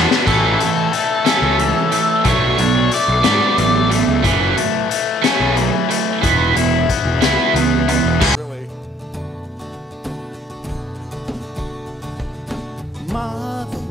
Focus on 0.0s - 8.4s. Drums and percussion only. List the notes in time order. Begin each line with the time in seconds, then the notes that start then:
0.11 snare
0.27 kick, crash
0.60 closed hi-hat
0.93 closed hi-hat
1.26 snare, closed hi-hat
1.59 closed hi-hat
1.92 closed hi-hat
2.25 kick, closed hi-hat
2.58 closed hi-hat
2.91 closed hi-hat
3.24 snare, closed hi-hat
3.58 closed hi-hat
3.91 closed hi-hat
4.24 kick, closed hi-hat
4.57 closed hi-hat
4.91 closed hi-hat
5.24 snare, closed hi-hat
5.57 closed hi-hat
5.90 closed hi-hat
6.23 kick, closed hi-hat
6.56 closed hi-hat
6.89 kick, closed hi-hat
7.22 snare, closed hi-hat
7.56 closed hi-hat
7.89 closed hi-hat
8.21 kick, crash